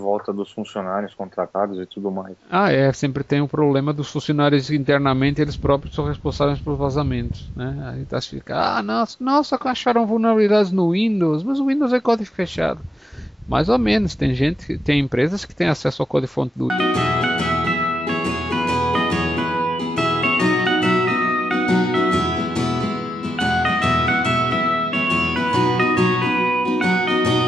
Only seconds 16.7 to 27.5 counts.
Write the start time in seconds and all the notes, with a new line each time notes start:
16.78 B3 D#4 F#4 D#5
16.94 E2 B2 E3 B3 E4 G#4 E5
17.21 E3 B3 E4 G#4 F#5
17.38 E2 B2 E3 B3 E4 G#4 E5
17.64 E3 B3 E4 G#4 E5
18.07 E3 B3 E4 G#4 C#5
18.24 E2 B2 E3 B3 E4 G#4
18.50 E3 B3 E4 G#4 B4
18.67 E2 B2 E3 B3 E4 G#4
18.93 E3 B3 E4 G#4 D#5
19.10 E2 B2 E3 B3 E4 G#4 C#5
19.37 E3 B3 E4 G#4 B4
19.79 E3 B3 E4 G#4
19.96 E2 B2 E3 B3 E4 G#4 E5
20.22 E3 B3 E4 G#4 C#5
20.39 B2 F#3 B3 D#4 F#4 D#5
20.65 B3 D#4 F#4 F#5
20.82 B2 F#3 B3 D#4 F#4 E5
21.07 B3 D#4 F#4 D#5
21.51 B3 D#4 F#4 F#5
21.68 B2 F#3 B3 D#4 F#4
21.94 B3 D#4 F#4 E5
22.11 E2 B2 E3 G#3 B3 E4
22.36 E3 G#3 B3 E4
22.55 E2 B2 E3 G#3 B3 E4
22.80 E3 G#3 B3 E4
23.23 E3 G#3 B3 E4
23.39 E2 B2 E3 G#3 B3 E4 F#5
23.65 G#3 B3 E4 D#5
23.69 E3
23.82 E2 B2 E3 G#3 B3 E4 E5
24.07 E3 G#3 B3 E4 F#5
24.25 E2 B2 E3 G#3 B3 E4 E5
24.51 E3 G#3 B3 E4 E5
24.93 E3 G#3 B3 E4 C#5
25.10 E2 B2 E3 G#3 B3 E4
25.36 E3 G#3 B3 E4 B4
25.53 B2 F#3 B3 D#4 F#4
25.79 B3 D#4 F#4 D#5
25.97 B2 F#3 B3 D#4 F#4 C#5
26.22 D#4 F#4 B4
26.26 B3
26.65 B3 D#4 F#4
26.81 B2 F#3 B3 D#4 F#4 F#5
27.07 B3 D#4 F#4 D#5
27.25 B2 F#3 B3 D#4 F#4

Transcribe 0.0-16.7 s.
volta dos funcionários contratados e tudo mais. Ah, é, sempre tem o problema dos funcionários internamente, eles próprios são responsáveis por vazamentos, né? Aí tá fica, ah, nossa, nossa, acharam vulnerabilidades no Windows, mas o Windows é código fechado. Mais ou menos, tem gente, tem empresas que têm acesso ao código fonte do